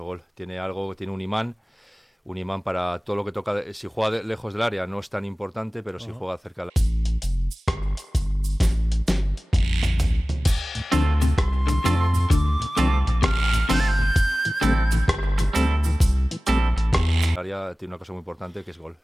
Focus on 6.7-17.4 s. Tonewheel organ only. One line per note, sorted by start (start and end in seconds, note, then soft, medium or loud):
10.75 10.81 D2 medium
10.75 10.81 A2 medium
10.92 11.03 F3 medium
10.92 11.03 C4 medium
10.92 11.03 D4 medium
11.22 11.28 D2 medium
11.22 11.28 A2 medium
11.68 11.74 D2 medium
11.68 11.74 A2 medium
11.84 11.95 F3 medium
11.84 11.95 C4 medium
11.84 11.95 D4 medium
12.13 12.20 D2 medium
12.13 12.20 A2 medium
12.60 12.66 D2 medium
12.60 12.66 A2 medium
12.77 12.87 F3 medium
12.77 12.87 C4 medium
12.77 12.88 D4 medium
13.05 13.12 D2 medium
13.05 13.12 A2 medium
13.53 13.59 D2 medium
13.53 13.59 A2 medium
13.69 13.80 F3 medium
13.69 13.80 C4 medium
13.69 13.80 D4 medium
13.99 14.05 D2 medium
13.99 14.05 A2 medium
14.45 14.51 A2 medium
14.45 14.51 E3 medium
14.63 14.73 G3 medium
14.63 14.73 A3 medium
14.63 14.73 C4 medium
14.93 14.98 A2 medium
14.93 14.98 E3 medium
15.39 15.44 A2 medium
15.39 15.44 E3 medium
15.56 15.66 G3 medium
15.56 15.66 A3 medium
15.56 15.66 C4 medium
15.86 15.91 A2 medium
15.86 15.91 E3 medium
16.31 16.36 A2 medium
16.31 16.37 E3 medium
16.48 16.58 G3 medium
16.48 16.58 A3 medium
16.48 16.58 C4 medium
17.23 17.29 A2 medium
17.23 17.29 E3 medium